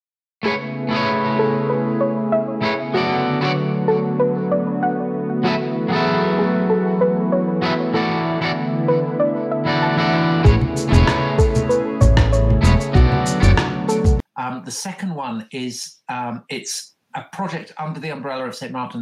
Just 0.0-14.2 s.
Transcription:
0.43 analog synth pad C#3 A3 B3 E4 G#4, clean electric guitar A3 E4 G#4 B4, synth arpeggio sound G#4
0.47 clean electric guitar C#5
0.89 clean electric guitar A3 E4 G#4
0.94 clean electric guitar B4 C#5
1.39 synth arpeggio sound A4
1.70 synth arpeggio sound B4
2.01 synth arpeggio sound C#5
2.32 synth arpeggio sound E5
2.62 clean electric guitar A3 E4 G#4 B4 C#5
2.94 analog synth pad D3 F#3 F#4, clean electric guitar B3 F#4 A4 D5, synth arpeggio sound F#4
3.41 clean electric guitar B3 F#4 A4 C#5 D5
3.88 synth arpeggio sound A4
4.20 synth arpeggio sound B4
4.52 synth arpeggio sound D5
4.83 synth arpeggio sound F#5
5.43 analog synth pad E3, clean electric guitar F#3 F#4 G#4 A4 B4 E5, synth arpeggio sound F#4
5.88 clean electric guitar F#3 G#4
5.93 clean electric guitar A4 B4 E5
6.39 synth arpeggio sound G#4
6.70 synth arpeggio sound A4
7.01 synth arpeggio sound B4
7.32 synth arpeggio sound C#5
7.62 clean electric guitar F#3 F#4 G#4 A4 B4 E5
7.93 analog synth pad D3 E4, clean electric guitar E3 E4 F#4 A4 D5, synth arpeggio sound A4
8.41 clean electric guitar E3 E4 F#4 A4 D5
8.88 synth arpeggio sound B4
9.20 synth arpeggio sound D5
9.52 synth arpeggio sound E5
9.65 clean electric guitar E3 E4 F#4 A4 D5
9.82 synth arpeggio sound A5
9.97 clean electric guitar E3 E4 F#4 A4 D5
10.43 fretless electric bass A1, analog synth pad C#3 A3 G#4, clean electric guitar A3 E4 G#4 B4, synth arpeggio sound G#4, kick, shaker
10.47 clean electric guitar C#5
10.61 high conga
10.77 shaker
10.89 fretless electric bass E1, clean electric guitar A3 E4 G#4
10.93 clean electric guitar B4 C#5, low conga, shaker
11.07 cross-stick, high conga, shaker
11.38 synth arpeggio sound A4, kick, shaker
11.55 high conga, shaker
11.69 synth arpeggio sound B4, shaker
12.01 fretless electric bass A1, synth arpeggio sound C#5, kick, high conga, low conga, shaker
12.17 kick, cross-stick, shaker
12.33 synth arpeggio sound C#5, shaker
12.50 high conga
12.62 fretless electric bass E1, clean electric guitar A3 E4 G#4 B4 C#5, shaker
12.81 shaker
12.93 fretless electric bass B1, analog synth pad D3 F#3 F#4, clean electric guitar B3 F#4 A4 D5, synth arpeggio sound F#4, kick, shaker
13.12 high conga
13.26 shaker
13.40 fretless electric bass F#1, clean electric guitar B3 F#4 A4 C#5 D5, low conga, shaker
13.58 cross-stick, high conga, shaker
13.89 synth arpeggio sound A4, shaker
14.04 kick, high conga, shaker

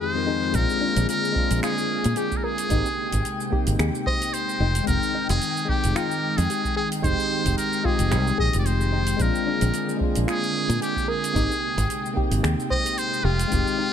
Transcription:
Already playing: tine electric piano F2 G#3 C4 D#4 G4, analog synth pad D#3 G#3 F4 G4
0.00 synth arpeggio sound G#4, muted trumpet C5, shaker
0.14 tine electric piano F2 G#3 C4 D#4 A#4, shaker
0.26 tine electric piano F2 G#3 C4 D#4 G#4, synth arpeggio sound D#4
0.43 shaker
0.51 fingered electric bass A#1, analog synth pad D3 A#3 G#4, tine electric piano G#3 C4, muted trumpet A#4, kick, open hi-hat, shaker
0.55 tine electric piano D4 F4
0.70 shaker
0.81 synth arpeggio sound D4
0.96 fingered electric bass A#1, open hi-hat, shaker
1.09 muted trumpet A#4, open hi-hat, shaker
1.25 shaker
1.32 tine electric piano G#3 C4, kick
1.36 tine electric piano D4 F4
1.51 fingered electric bass A#1, open hi-hat, shaker
1.63 synth arpeggio sound F4, muted trumpet G#4, finger snap, open hi-hat, shaker
1.78 shaker
2.04 fingered electric bass A#2, open hi-hat, shaker
2.16 muted trumpet G4, synth arpeggio sound G#4, open hi-hat, shaker
2.31 kick, shaker
2.37 muted trumpet A#4
2.44 muted trumpet G#4, synth arpeggio sound A#4
2.58 open hi-hat, shaker
2.69 fingered electric bass G#1, analog synth pad C3 G#3 G5, tine electric piano A#3 C4 D#4 G4, synth arpeggio sound D#4, kick, open hi-hat, shaker
2.86 shaker
3.12 fingered electric bass G#1, kick, open hi-hat, shaker
3.25 open hi-hat, shaker
3.41 shaker
3.50 tine electric piano A#3 C4 D#4 G4, synth arpeggio sound G4, kick
3.67 fingered electric bass G#1, open hi-hat, shaker
3.79 fingered electric bass D#2, synth arpeggio sound G#4, finger snap, open hi-hat, shaker
3.95 shaker
4.06 synth arpeggio sound C5, muted trumpet D#5, kick
4.22 open hi-hat, shaker
4.33 muted trumpet C5, open hi-hat, shaker
4.49 shaker
4.60 fingered electric bass F1, analog synth pad D#3, synth arpeggio sound D#4
4.75 open hi-hat, shaker
4.84 tine electric piano G#3 C4, muted trumpet A#4, kick, open hi-hat
4.88 fingered electric bass F1, tine electric piano D#4 G5, shaker
5.03 shaker
5.15 synth arpeggio sound D#4
5.29 fingered electric bass F1, muted trumpet G#4, open hi-hat, shaker
5.42 open hi-hat, shaker
5.57 shaker
5.65 tine electric piano G#3 C4, kick
5.69 tine electric piano D#4 G5, muted trumpet G4
5.84 fingered electric bass F1, open hi-hat, shaker
5.96 synth arpeggio sound F4, muted trumpet A#4, finger snap, open hi-hat, shaker
6.12 shaker
6.37 fingered electric bass F2, muted trumpet G#4, open hi-hat, shaker
6.50 synth arpeggio sound G4, open hi-hat, shaker
6.64 kick, shaker
6.76 synth arpeggio sound G#4, muted trumpet G#4
6.92 open hi-hat, shaker
7.02 fingered electric bass F1, tine electric piano G#3 C4 D#4 G4, synth arpeggio sound D#4, muted trumpet C5, kick, open hi-hat, shaker
7.20 shaker
7.45 fingered electric bass F1, kick, open hi-hat, shaker
7.57 muted trumpet A#4, open hi-hat, shaker
7.73 shaker
7.83 tine electric piano G#3 C4 D#4 G4, synth arpeggio sound F4, muted trumpet G#4, kick
7.99 fingered electric bass F1, open hi-hat, shaker
8.11 fingered electric bass C2, synth arpeggio sound G4, finger snap, open hi-hat, shaker
8.27 shaker
8.38 fingered electric bass A#1, synth arpeggio sound G#4, muted trumpet D#5, kick
8.53 fingered electric bass F1, open hi-hat, shaker
8.59 muted trumpet D5
8.66 muted trumpet C5, open hi-hat, shaker
8.81 shaker
8.92 synth arpeggio sound D#4
9.07 open hi-hat, shaker
9.16 fingered electric bass A#1, analog synth pad D3 A#3 G#4, tine electric piano G#3 C4, kick, open hi-hat, shaker
9.21 tine electric piano D4 F4, muted trumpet A#4
9.35 shaker
9.47 synth arpeggio sound D4
9.61 fingered electric bass A#1, open hi-hat, shaker
9.74 open hi-hat, shaker
9.89 shaker
9.96 tine electric piano G#3 C4
10.00 tine electric piano D4 F4, kick
10.15 fingered electric bass A#1, open hi-hat, shaker
10.27 synth arpeggio sound F4, muted trumpet G#4, finger snap, open hi-hat, shaker
10.44 shaker
10.69 fingered electric bass A#2, open hi-hat, shaker
10.81 muted trumpet G4, synth arpeggio sound G#4, open hi-hat, shaker
10.96 kick, shaker
11.08 muted trumpet G#4, synth arpeggio sound A#4
11.24 open hi-hat, shaker
11.33 fingered electric bass G#1, analog synth pad C3 G#3 G5, tine electric piano A#3 C4 D#4 G4, synth arpeggio sound D#4, kick, open hi-hat, shaker
11.52 shaker
11.77 fingered electric bass G#1, kick, open hi-hat, shaker
11.90 open hi-hat, shaker
12.06 shaker
12.14 tine electric piano A#3 C4 D#4 G4, synth arpeggio sound G4, kick
12.31 fingered electric bass G#1, open hi-hat, shaker
12.43 fingered electric bass D#2, synth arpeggio sound G#4, finger snap, open hi-hat, shaker
12.60 shaker
12.70 synth arpeggio sound C5, muted trumpet D#5, kick
12.86 open hi-hat, shaker
12.98 muted trumpet C5, open hi-hat, shaker
13.14 shaker
13.24 fingered electric bass F1, analog synth pad D#3, muted trumpet F4, synth arpeggio sound G4
13.39 open hi-hat, shaker
13.48 tine electric piano G#3 C4
13.52 fingered electric bass F1, tine electric piano D#4 G4, kick, open hi-hat, shaker
13.68 shaker
13.78 synth arpeggio sound D#4

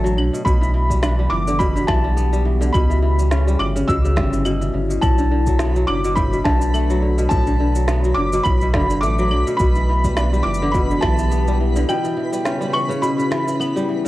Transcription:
Already playing: sub bass A1, ambient pad B2 F#3 D4, kora D3 A3 B3, felt piano A5
0.04 kora F#3, shaker
0.17 sub bass B1, kora D3, claves
0.33 kora B2, shaker
0.44 sub bass B1, kora B2, ambient pad E3, felt piano B5, kick, shaker
0.60 kora E3, ambient pad B3, shaker
0.74 kora E3
0.80 ambient pad G4
0.90 kora G3, kick, shaker
1.00 kora D4, ambient pad F#4, snare, claves, shaker
1.19 kora G3
1.30 sub bass F#1, kora E3, felt piano D6
1.48 kora D3, shaker
1.59 kora B2, felt piano B5, kick, shaker
1.76 kora D3, shaker
1.87 sub bass B1, kora E3, felt piano A5, kick, snare, claves
2.04 kora G3
2.17 kora B3, shaker
2.33 kora G3, shaker
2.45 kora E3
2.61 kora D3, shaker
2.73 sub bass C#2, kora B2, ambient pad C#3, felt piano B5, kick, claves, shaker
2.90 kora E3, shaker
3.02 kora E3
3.19 kora G3, shaker
3.31 kora C#4, snare, shaker
3.47 kora G3, shaker
3.59 sub bass G1, kora E3, ambient pad C#4, felt piano D6, claves
3.76 kora C#3, ambient pad E4, shaker
3.88 sub bass C#2, kora B2, felt piano E6, kick, shaker
4.05 kora C#3, shaker
4.16 sub bass G1, kora G3, kick, snare
4.33 kora E3, shaker
4.45 kora B2, claves, shaker
4.61 kora E3, shaker
4.74 sub bass G1, kora C#3
4.90 kora B2, shaker
5.01 sub bass B1, kora A2, ambient pad B2, synth texture B4 B5, felt piano A5, kick, claves, shaker
5.18 kora D3, shaker
5.31 kora D3, ambient pad F#3
5.47 kora F#3, ambient pad D4, kick, shaker
5.59 kora B3, snare, shaker
5.76 kora F#3, shaker
5.87 sub bass F#1, kora D3, felt piano D6, claves
6.04 kora B2, shaker
6.15 kora A2, felt piano B5, kick, shaker
6.33 kora B2, shaker
6.44 sub bass B1, kora D3, felt piano A5, kick, snare
6.61 kora D3, shaker
6.74 kora A3, claves, shaker
6.90 kora F#3, shaker
7.02 kora D3
7.18 kora B2, shaker
7.29 sub bass B1, kora A2, felt piano A5, kick, shaker
7.47 kora D3, shaker
7.60 kora D3
7.75 kora F#3, shaker
7.88 kora B3, snare, shaker
8.04 kora F#3, shaker
8.14 sub bass F#1, kora D3, felt piano D6
8.33 kora B2, shaker
8.43 sub bass B1, kora A2, felt piano B5, kick, claves, shaker
8.61 kora B2, shaker
8.74 sub bass F#1, kora D3, kick, snare
8.90 kora D3, shaker
9.01 sub bass A1, kora A3, felt piano D6, shaker
9.18 kora F#3, shaker
9.31 sub bass B1, kora D3, claves
9.47 kora B2, shaker
9.57 sub bass B1, kora B2, ambient pad E3, felt piano B5, kick, shaker
9.74 kora E3, ambient pad B3, shaker
9.89 kora E3
10.04 kora G3, kick, shaker
10.17 kora D4, snare, claves, shaker
10.33 kora G3, shaker
10.43 sub bass F#1, kora E3, felt piano D6
10.54 shaker
10.62 kora D3, ambient pad E4 G4
10.72 kora B2, felt piano B5, kick, shaker
10.91 kora D3, shaker
11.01 sub bass B1, kora E3, felt piano A5, kick, snare, claves
11.18 kora E3, shaker
11.31 kora B3, shaker
11.47 kora G3, shaker
11.60 kora E3
11.76 kora D3, shaker
11.89 kora B2, ambient pad C#3, felt piano G5, claves, shaker
12.04 kora E3, shaker
12.17 kora E3
12.23 ambient pad C#4
12.32 kora G3, shaker
12.45 kora C#4, snare, shaker
12.61 kora G3, shaker
12.73 kora E3, felt piano C#6, claves
12.89 kora C#3, ambient pad E4, shaker
13.02 kora B2, felt piano B5, shaker
13.18 kora C#3, shaker
13.31 kora E3, snare
13.48 kora E3, shaker
13.60 kora B3, claves, shaker
13.76 kora G3, shaker
13.89 kora E3
14.05 kora C#3

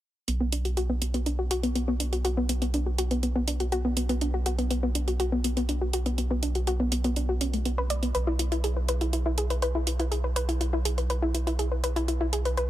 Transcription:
0.28 analog synth bass B1, synth arpeggio sound B3, closed hi-hat
0.40 synth arpeggio sound B3
0.52 synth arpeggio sound D4, closed hi-hat
0.65 synth arpeggio sound F#4, closed hi-hat
0.77 synth arpeggio sound F#4, closed hi-hat
0.90 synth arpeggio sound B3
1.02 synth arpeggio sound B3, closed hi-hat
1.14 synth arpeggio sound B3, closed hi-hat
1.26 synth arpeggio sound D4, closed hi-hat
1.39 synth arpeggio sound F#4
1.51 synth arpeggio sound F#4, closed hi-hat
1.63 synth arpeggio sound B3, closed hi-hat
1.75 synth arpeggio sound B3, closed hi-hat
1.88 synth arpeggio sound B3
2.00 synth arpeggio sound D4, closed hi-hat
2.13 synth arpeggio sound F#4, closed hi-hat
2.25 synth arpeggio sound F#4, closed hi-hat
2.37 synth arpeggio sound B3
2.49 synth arpeggio sound B3, closed hi-hat
2.62 synth arpeggio sound B3, closed hi-hat
2.74 synth arpeggio sound D4, closed hi-hat
2.86 synth arpeggio sound F#4
2.98 synth arpeggio sound F#4, closed hi-hat
3.11 synth arpeggio sound B3, closed hi-hat
3.23 synth arpeggio sound B3, closed hi-hat
3.36 synth arpeggio sound B3
3.48 synth arpeggio sound D4, closed hi-hat
3.60 synth arpeggio sound F#4, closed hi-hat
3.72 synth arpeggio sound F#4, closed hi-hat
3.85 synth arpeggio sound B3
3.97 synth arpeggio sound B3, closed hi-hat
4.09 synth arpeggio sound B3, closed hi-hat
4.21 synth arpeggio sound D4, closed hi-hat
4.34 synth arpeggio sound F#4
4.46 synth arpeggio sound F#4, closed hi-hat
4.58 synth arpeggio sound B3, closed hi-hat
4.71 synth arpeggio sound B3, closed hi-hat
4.83 synth arpeggio sound B3
4.95 synth arpeggio sound D4, closed hi-hat
5.08 synth arpeggio sound F#4, closed hi-hat
5.20 synth arpeggio sound F#4, closed hi-hat
5.32 synth arpeggio sound B3
5.44 synth arpeggio sound B3, closed hi-hat
5.57 synth arpeggio sound B3, closed hi-hat
5.69 synth arpeggio sound D4, closed hi-hat
5.81 synth arpeggio sound F#4
5.93 synth arpeggio sound F#4, closed hi-hat
6.06 synth arpeggio sound B3, closed hi-hat
6.18 synth arpeggio sound B3, closed hi-hat
6.31 synth arpeggio sound B3
6.43 synth arpeggio sound D4, closed hi-hat
6.55 synth arpeggio sound F#4, closed hi-hat
6.67 synth arpeggio sound F#4, closed hi-hat
6.80 synth arpeggio sound B3
6.92 synth arpeggio sound B3, closed hi-hat
7.04 synth arpeggio sound B3, closed hi-hat
7.16 synth arpeggio sound D4, closed hi-hat
7.29 synth arpeggio sound F#4
7.41 synth arpeggio sound C#4, closed hi-hat
7.54 synth arpeggio sound A3, closed hi-hat
7.65 synth arpeggio sound B3, closed hi-hat
7.78 synth arpeggio sound B4
7.90 synth arpeggio sound D5, closed hi-hat
8.03 synth arpeggio sound B3, closed hi-hat
8.15 analog synth bass B1, synth arpeggio sound B4, closed hi-hat
8.27 synth arpeggio sound E4
8.39 synth arpeggio sound E4, closed hi-hat
8.52 synth arpeggio sound E4, closed hi-hat
8.64 synth arpeggio sound G#4, closed hi-hat
8.77 synth arpeggio sound B4
8.88 synth arpeggio sound B4, closed hi-hat
9.01 synth arpeggio sound E4, closed hi-hat
9.13 synth arpeggio sound E4, closed hi-hat
9.26 synth arpeggio sound E4
9.38 synth arpeggio sound G#4, closed hi-hat
9.50 synth arpeggio sound B4, closed hi-hat
9.62 synth arpeggio sound B4, closed hi-hat
9.75 synth arpeggio sound E4
9.87 synth arpeggio sound E4, closed hi-hat
9.99 synth arpeggio sound E4, closed hi-hat
10.11 synth arpeggio sound G#4, closed hi-hat
10.24 synth arpeggio sound B4
10.36 synth arpeggio sound B4, closed hi-hat
10.49 synth arpeggio sound E4, closed hi-hat
10.61 synth arpeggio sound E4, closed hi-hat
10.73 synth arpeggio sound E4
10.85 synth arpeggio sound G#4, closed hi-hat
10.98 synth arpeggio sound B4, closed hi-hat
11.10 synth arpeggio sound B4, closed hi-hat
11.22 synth arpeggio sound E4
11.34 synth arpeggio sound E4, closed hi-hat
11.47 synth arpeggio sound E4, closed hi-hat
11.59 synth arpeggio sound G#4, closed hi-hat
11.72 synth arpeggio sound B4
11.84 synth arpeggio sound B4, closed hi-hat
11.96 synth arpeggio sound E4, closed hi-hat
12.08 synth arpeggio sound E4, closed hi-hat
12.21 synth arpeggio sound E4
12.33 synth arpeggio sound G#4, closed hi-hat
12.45 synth arpeggio sound B4, closed hi-hat
12.57 synth arpeggio sound B4, closed hi-hat

